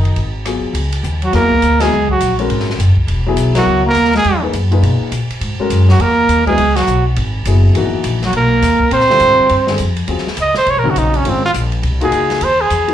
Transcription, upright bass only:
0.00 0.14 F#1 medium
0.16 0.60 G#1 medium
0.64 muted upright bass stroke soft
0.73 1.02 C#2 medium
1.03 1.32 D#2 medium
1.33 1.61 E2 medium
1.62 1.90 D2 medium
1.91 2.19 C#2 medium
2.20 2.49 A#1 medium
2.49 2.78 G#1 medium
2.79 2.95 F#1 medium
2.97 muted upright bass stroke soft
3.07 3.36 E1 medium
3.36 3.65 B1 medium
3.65 3.94 C#2 medium
3.96 4.24 D#2 medium
4.25 4.53 E2 medium
4.53 4.82 F#2 medium
4.82 4.99 B2 medium
5.00 muted upright bass stroke soft
5.11 5.28 A#2 medium
5.30 muted upright bass stroke soft
5.41 5.58 G#2 medium
5.59 muted upright bass stroke soft
5.70 5.98 F#2 medium
5.99 6.27 E2 medium
6.28 6.57 D#2 medium
6.57 6.86 C#2 medium
6.87 7.15 B1 medium
7.16 7.44 G#1 loud
7.46 7.74 F#1 medium
7.75 7.92 G#1 medium
7.93 muted upright bass stroke soft
8.04 8.32 A#1 medium
8.33 8.61 B1 medium
8.62 8.79 D#2 medium
8.91 9.19 A#2 medium
9.20 9.37 G#2 medium
9.39 muted upright bass stroke soft
9.50 9.78 G2 medium
9.79 10.07 F2 medium
10.08 10.25 D#2 medium
10.26 muted upright bass stroke soft
10.37 10.54 C#2 medium
10.56 muted upright bass stroke soft
10.66 10.76 C2 medium
10.76 10.85 A#1 medium
10.86 10.95 G#1 medium
10.96 11.24 A#1 medium
11.25 11.53 G#1 medium
11.54 11.82 A#1 medium
11.83 12.11 C2 loud
12.11 12.40 C#2 medium
12.41 12.69 D#2 medium
12.70 12.93 E2 medium

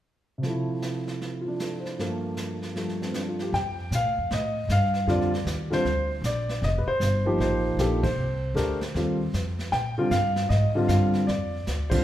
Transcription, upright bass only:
3.52 3.90 F2 medium
3.91 4.04 A#2 medium
4.04 4.17 A2 soft
4.18 4.30 F2 medium
4.31 4.68 A2 medium
4.69 5.06 G2 medium
5.07 5.45 F2 medium
5.45 5.84 D#2 medium
5.85 6.21 D2 medium
6.21 6.60 A#1 medium
6.62 6.85 F1 medium
6.86 muted upright bass stroke soft
7.00 7.38 G1 medium
7.38 7.76 A1 medium
7.77 8.15 A#1 medium
8.16 8.54 C2 medium
8.54 8.93 D2 medium
8.94 9.32 D#2 medium
9.33 9.71 F2 medium
9.72 10.10 A#2 medium
10.10 10.49 G2 medium
10.50 10.88 G#2 medium
10.89 11.26 G2 medium
11.28 11.65 F2 medium
11.67 12.04 D2 medium

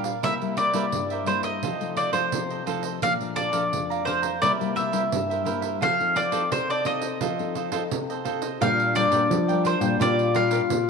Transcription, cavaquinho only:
0.04 0.22 A#4 soft
0.04 0.22 D5 soft
0.04 0.21 F5 soft
0.23 0.56 E4 medium
0.23 0.56 A#4 medium
0.23 0.57 C5 medium
0.23 0.57 E5 medium
0.57 0.73 E4 soft
0.57 0.74 A#4 soft
0.57 0.74 C5 soft
0.57 0.75 E5 soft
0.74 0.84 E4 medium
0.74 0.84 A#4 medium
0.74 0.85 C5 medium
0.74 0.85 E5 medium
1.11 1.26 A#4 soft
1.11 1.27 C5 medium
1.11 1.27 E5 medium
1.26 1.43 E4 medium
1.26 1.44 A#4 soft
1.26 1.44 C5 medium
1.26 1.43 E5 soft
1.44 1.62 A#4 soft
1.44 1.61 C5 soft
1.44 1.61 E5 soft
1.63 1.95 F4 medium
1.63 1.96 A4 medium
1.63 1.97 C5 medium
1.63 1.97 D#5 medium
1.96 2.12 F4 soft
1.96 2.12 A4 soft
1.96 2.13 C5 soft
1.96 2.13 D#5 medium
2.13 2.23 F4 medium
2.13 2.24 A4 medium
2.13 2.24 C5 medium
2.13 2.24 D#5 medium
2.51 2.66 A4 soft
2.51 2.66 C5 soft
2.51 2.67 D#5 soft
2.66 2.83 F4 medium
2.66 2.83 A4 medium
2.66 2.82 C5 medium
2.66 2.81 D#5 medium
2.82 3.01 A4 soft
2.82 3.00 C5 soft
2.82 3.00 D#5 soft
3.02 3.35 D5 medium
3.02 3.36 F5 medium
3.02 3.36 A#5 medium
3.35 3.51 A4 soft
3.35 3.51 D5 soft
3.35 3.52 F5 soft
3.35 3.52 A#5 soft
3.52 3.62 A4 medium
3.52 3.63 D5 medium
3.52 3.63 F5 medium
3.52 3.63 A#5 medium
3.90 4.05 D5 soft
3.90 4.06 F5 medium
3.90 4.06 A#5 medium
4.06 4.23 A4 soft
4.06 4.23 D5 medium
4.06 4.22 F5 medium
4.06 4.21 A#5 medium
4.22 4.40 D5 soft
4.22 4.40 F5 soft
4.22 4.40 A#5 soft
4.42 4.74 E4 medium
4.42 4.75 A#4 medium
4.42 4.75 C5 medium
4.42 4.76 E5 medium
4.75 4.91 E4 soft
4.75 4.91 A#4 soft
4.75 4.92 C5 medium
4.75 4.92 E5 medium
4.92 5.02 E4 medium
4.92 5.02 A#4 medium
4.92 5.03 C5 medium
4.92 5.03 E5 medium
5.30 5.45 A#4 soft
5.30 5.45 C5 soft
5.30 5.46 E5 soft
5.45 5.62 E4 medium
5.45 5.62 A#4 medium
5.45 5.62 C5 medium
5.45 5.60 E5 medium
5.62 5.80 A#4 soft
5.62 5.80 C5 soft
5.62 5.79 E5 soft
5.81 6.14 F4 medium
5.81 6.14 A4 medium
5.81 6.15 C5 medium
5.81 6.16 D#5 medium
6.15 6.31 F4 soft
6.15 6.31 A4 soft
6.15 6.31 C5 medium
6.15 6.32 D#5 soft
6.32 6.42 F4 medium
6.32 6.42 A4 medium
6.32 6.42 C5 medium
6.32 6.42 D#5 medium
6.70 6.85 A4 soft
6.70 6.85 C5 medium
6.70 6.85 D#5 medium
6.85 7.02 F4 soft
6.85 7.02 A4 soft
6.85 7.01 C5 soft
6.85 7.00 D#5 soft
7.01 7.20 A4 soft
7.01 7.19 C5 soft
7.01 7.19 D#5 soft
7.21 7.54 F4 medium
7.21 7.55 A4 medium
7.21 7.55 C5 medium
7.21 7.56 D#5 medium
7.55 7.71 F4 soft
7.55 7.71 A4 soft
7.55 7.72 C5 soft
7.55 7.72 D#5 medium
7.72 7.82 F4 medium
7.72 7.82 A4 medium
7.72 7.82 C5 medium
7.72 7.82 D#5 medium
8.10 8.24 A4 soft
8.10 8.25 C5 soft
8.10 8.25 D#5 soft
8.25 8.41 F4 medium
8.25 8.42 A4 medium
8.25 8.41 C5 medium
8.25 8.40 D#5 medium
8.42 8.59 A4 soft
8.42 8.59 C5 soft
8.42 8.59 D#5 soft
8.61 8.94 D4 medium
8.61 8.95 A#4 medium
8.61 8.95 D5 medium
8.61 8.95 G5 medium
8.95 9.10 D4 soft
8.95 9.10 A#4 soft
8.95 9.10 D5 medium
8.95 9.11 G5 soft
9.11 9.21 D4 medium
9.11 9.21 A#4 medium
9.11 9.21 D5 medium
9.11 9.22 G5 medium
9.48 9.63 A#4 medium
9.48 9.64 D5 medium
9.48 9.64 G5 medium
9.64 9.81 D4 medium
9.64 9.81 A#4 medium
9.64 9.80 D5 medium
9.64 9.80 G5 medium
9.81 9.99 A#4 soft
9.81 9.98 D5 soft
9.81 9.98 G5 soft
10.00 10.33 G4 medium
10.00 10.34 A#4 medium
10.00 10.34 D5 medium
10.00 10.34 F5 medium
10.34 10.50 G4 soft
10.34 10.50 A#4 soft
10.34 10.51 D5 soft
10.34 10.51 F5 medium
10.51 10.61 G4 medium
10.51 10.61 A#4 medium
10.51 10.61 D5 medium
10.51 10.61 F5 medium

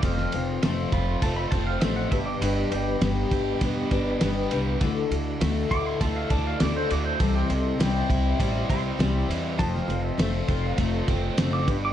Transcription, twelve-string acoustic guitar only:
0.02 0.33 F3 medium
0.02 0.33 A3 medium
0.02 0.33 C4 medium
0.02 0.34 F4 medium
0.02 0.33 C5 medium
0.34 0.63 C4 soft
0.34 0.64 F4 medium
0.34 0.63 C5 medium
0.63 1.23 F3 medium
0.63 1.21 A3 medium
0.63 1.23 C4 medium
0.63 1.24 F4 medium
0.63 1.24 C5 medium
1.23 1.53 A3 medium
1.23 1.54 C4 medium
1.23 1.54 F4 medium
1.23 1.51 C5 medium
1.53 1.83 C4 soft
1.53 1.84 F4 soft
1.53 1.83 C5 medium
1.83 2.13 F3 medium
1.83 2.13 A3 medium
1.83 2.13 C4 medium
1.83 2.14 F4 medium
1.83 2.12 C5 medium
2.12 2.42 D4 soft
2.12 2.42 G4 soft
2.12 2.42 B4 medium
2.42 2.72 G3 medium
2.42 2.73 D4 medium
2.42 2.72 G4 medium
2.42 2.70 B4 medium
2.71 3.02 D4 soft
2.71 3.02 G4 soft
2.71 3.01 B4 medium
3.02 3.60 G3 medium
3.02 3.62 D4 medium
3.02 3.63 G4 medium
3.02 3.63 B4 medium
3.61 3.91 G3 medium
3.61 3.92 D4 medium
3.61 3.92 G4 medium
3.61 3.91 B4 medium
3.92 4.21 D4 medium
3.92 4.22 G4 medium
3.92 4.22 B4 medium
4.21 4.51 G3 medium
4.21 4.52 D4 medium
4.21 4.51 G4 medium
4.21 4.50 B4 loud
4.51 4.82 D4 soft
4.51 4.82 G4 medium
4.51 4.81 B4 medium
4.82 5.11 D3 medium
4.82 5.12 A3 medium
4.82 5.12 E4 medium
4.82 5.12 F#4 medium
4.82 5.10 A4 medium
5.11 5.41 E4 soft
5.11 5.42 F#4 medium
5.11 5.41 A4 medium
5.41 6.00 D3 medium
5.41 5.99 A3 medium
5.41 6.01 E4 medium
5.41 6.01 F#4 medium
5.41 6.02 A4 medium
6.00 6.30 A3 medium
6.00 6.31 E4 medium
6.00 6.31 F#4 medium
6.00 6.30 A4 medium
6.31 6.60 E4 soft
6.31 6.60 F#4 soft
6.31 6.61 A4 medium
6.60 6.90 D3 medium
6.60 6.90 A3 medium
6.60 6.91 E4 medium
6.60 6.91 F#4 medium
6.60 6.88 A4 medium
6.90 7.21 E4 soft
6.90 7.21 F#4 soft
6.90 7.20 A4 medium
7.20 7.50 C3 medium
7.20 7.50 E3 medium
7.20 7.50 G3 medium
7.20 7.50 C4 medium
7.20 7.49 E4 medium
7.20 7.48 C5 loud
7.49 7.79 G3 soft
7.49 7.80 C4 medium
7.49 7.80 E4 medium
7.49 7.79 C5 medium
7.79 8.39 C3 medium
7.79 8.39 E3 medium
7.79 8.37 G3 medium
7.79 8.38 C4 medium
7.79 8.39 E4 medium
7.79 8.40 C5 medium
8.38 8.69 G3 medium
8.38 8.69 C4 medium
8.38 8.69 E4 medium
8.42 8.68 C5 medium
8.69 8.98 G3 soft
8.69 8.98 C4 medium
8.69 8.99 E4 soft
8.69 8.99 C5 soft
8.98 9.28 C3 medium
8.98 9.29 E3 medium
8.98 9.29 G3 medium
8.98 9.29 C4 medium
8.98 9.28 E4 medium
8.98 9.27 C5 medium
9.28 9.58 G3 soft
9.28 9.58 C4 soft
9.28 9.59 E4 soft
9.28 9.59 C5 medium
9.58 9.88 F3 medium
9.58 9.89 A3 medium
9.58 9.89 C4 medium
9.58 9.88 F4 medium
9.58 9.87 C5 medium
9.88 10.18 C4 soft
9.88 10.19 F4 medium
9.88 10.18 C5 medium
10.18 10.78 F3 medium
10.18 10.77 A3 medium
10.18 10.78 C4 medium
10.18 10.79 F4 medium
10.18 10.79 C5 medium
10.78 11.08 A3 medium
10.78 11.09 C4 medium
10.78 11.08 F4 medium
10.82 11.06 C5 medium
11.07 11.37 C4 soft
11.07 11.38 F4 soft
11.07 11.38 C5 medium
11.37 11.68 F3 medium
11.37 11.68 A3 medium
11.37 11.68 C4 medium
11.37 11.69 F4 medium
11.37 11.67 C5 medium
11.67 11.93 D4 soft
11.67 11.93 G4 soft
11.67 11.93 B4 medium

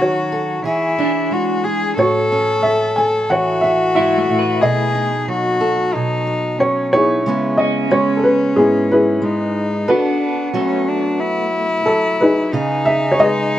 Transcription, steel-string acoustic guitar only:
0.00 0.60 D#3 medium
0.00 0.65 F#3 medium
0.00 0.61 C#4 soft
0.00 0.31 A4 medium
0.32 0.62 A4 medium
0.64 1.93 E3 medium
0.64 1.64 G#4 medium
0.98 1.93 D4 soft
1.31 1.93 G#3 medium
1.65 1.97 G#4 medium
1.97 3.95 A2 medium
1.97 2.98 A4 medium
2.32 4.58 C#4 medium
2.98 4.58 A4 medium
3.30 4.58 E3 medium
3.64 4.58 F#4 medium
3.97 4.29 G#2 medium
4.29 4.62 A2 medium
4.62 5.94 B2 medium
4.62 5.60 A4 medium
4.95 6.92 D#4 medium
5.28 6.59 F#3 medium
5.61 7.22 A4 medium
5.95 7.22 B2 medium
6.27 7.22 F#4 medium
6.60 7.26 F#3 medium
6.94 7.22 D#4 medium
7.26 8.58 C#3 medium
7.26 7.90 G#3 medium
7.26 12.56 B3 medium
7.26 7.93 E4 medium
7.26 9.88 B4 medium
7.91 9.21 G#3 medium
8.56 9.89 G#2 medium
9.22 9.85 G#3 medium
9.88 12.48 A4 medium
10.53 11.85 F#3 medium
10.53 12.49 F#4 medium
11.86 12.53 F#3 medium
12.53 13.58 C#3 medium
12.53 13.58 G#4 medium
13.19 13.58 G#3 medium

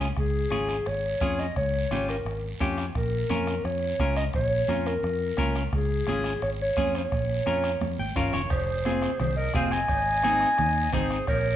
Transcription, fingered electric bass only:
0.00 0.10 C#2 medium
0.17 0.45 C#2 medium
0.52 0.80 G#1 medium
0.87 1.15 G#1 medium
1.21 1.49 F2 medium
1.56 1.84 C#2 medium
1.91 2.19 G#1 medium
2.25 2.53 G#1 medium
2.61 2.88 F2 medium
2.95 3.23 A#1 medium
3.30 3.58 F2 medium
3.65 3.92 F2 medium
3.99 4.27 C#2 medium
4.34 4.62 A#1 medium
4.68 4.96 F2 medium
5.03 5.31 F2 medium
5.38 5.66 C#2 medium
5.73 6.01 C#2 medium
6.08 6.35 G#1 medium
6.42 6.70 G#1 medium
6.77 7.05 F2 medium
7.12 7.40 A#1 medium
7.47 7.75 F2 medium
7.82 7.96 F2 medium
7.99 8.15 G#1 medium
8.16 8.32 G1 medium
8.34 8.50 F1 medium
8.51 9.06 F1 medium
9.20 9.48 C2 medium
9.54 9.82 F1 medium
9.89 10.45 G#1 medium
10.59 10.86 D#2 loud
10.93 11.21 G#1 medium
11.28 11.55 A#1 medium

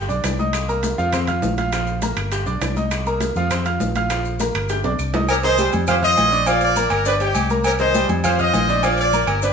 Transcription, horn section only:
5.30 5.37 G4 medium
5.30 5.36 A#4 loud
5.44 5.72 G#4 medium
5.44 5.71 C5 loud
5.90 5.96 G4 medium
5.90 5.96 C5 loud
6.04 6.45 C5 medium
6.04 6.44 D#5 loud
6.48 6.63 A#4 medium
6.48 6.62 D5 loud
6.63 6.90 A#4 medium
6.63 6.90 D5 loud
6.92 7.07 G4 medium
6.92 7.07 A#4 loud
7.07 7.14 G4 medium
7.07 7.14 B4 loud
7.22 7.50 D#4 medium
7.22 7.49 G4 loud
7.66 7.73 G4 medium
7.66 7.73 A#4 loud
7.81 8.08 G#4 medium
7.81 8.08 C5 loud
8.25 8.39 G4 medium
8.25 8.38 C5 loud
8.41 8.82 C5 medium
8.41 8.81 D#5 loud
8.84 8.99 A#4 medium
8.84 8.98 D5 loud
8.99 9.27 A#4 medium
8.99 9.26 D5 loud
9.29 9.43 G4 medium
9.29 9.43 A#4 loud
9.44 9.53 G4 medium
9.44 9.53 B4 loud

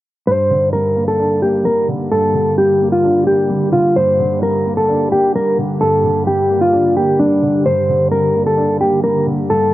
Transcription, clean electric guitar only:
0.27 0.70 C5 loud
0.73 1.06 A#4 medium
1.08 1.40 A4 medium
1.42 1.64 G4 medium
1.65 1.87 A#4 medium
2.12 2.55 A4 loud
2.58 2.90 G4 medium
2.92 3.25 F4 medium
3.27 3.70 G4 medium
3.73 3.95 F4 medium
3.96 4.40 C5 loud
4.43 4.75 A#4 medium
4.77 5.10 A4 medium
5.12 5.33 G4 medium
5.36 5.57 A#4 medium
5.81 6.24 A4 medium
6.27 6.60 G4 medium
6.61 6.94 F4 medium
6.97 7.18 G4 medium
7.19 7.63 D4 medium
7.66 8.09 C5 loud
8.11 8.44 A#4 medium
8.47 8.79 A4 medium
8.81 9.02 G4 medium
9.04 9.25 A#4 medium
9.50 9.74 A4 loud

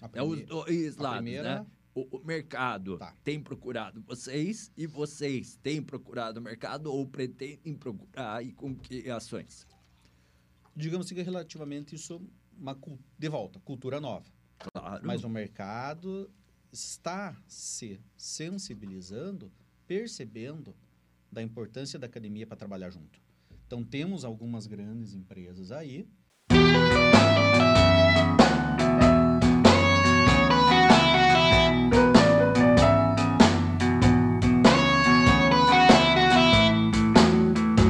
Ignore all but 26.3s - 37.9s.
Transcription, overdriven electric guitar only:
26.54 26.73 G4 medium
26.75 26.93 B4 medium
26.96 27.14 D5 medium
27.16 27.35 E5 medium
27.37 27.56 D5 medium
27.60 28.18 E5 medium
29.68 30.47 C#5 medium
30.51 30.69 B4 medium
30.71 30.90 F#4 medium
30.93 31.11 E4 medium
31.14 31.32 F#4 medium
31.35 31.66 E4 medium
34.67 35.47 C#5 medium
35.52 35.70 B4 medium
35.72 35.91 F#4 medium
35.94 36.12 E4 medium
36.16 36.34 F#4 medium
36.36 36.67 E4 medium

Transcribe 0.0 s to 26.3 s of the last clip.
é os dois lados, primeira... né? O, o mercado tá. tem procurado vocês e vocês têm procurado o mercado ou pretendem procurar e com que ações? Digamos que relativamente isso uma de volta, cultura nova. Claro. Mas o mercado está se sensibilizando, percebendo da importância da academia para trabalhar junto. Então, temos algumas grandes empresas aí,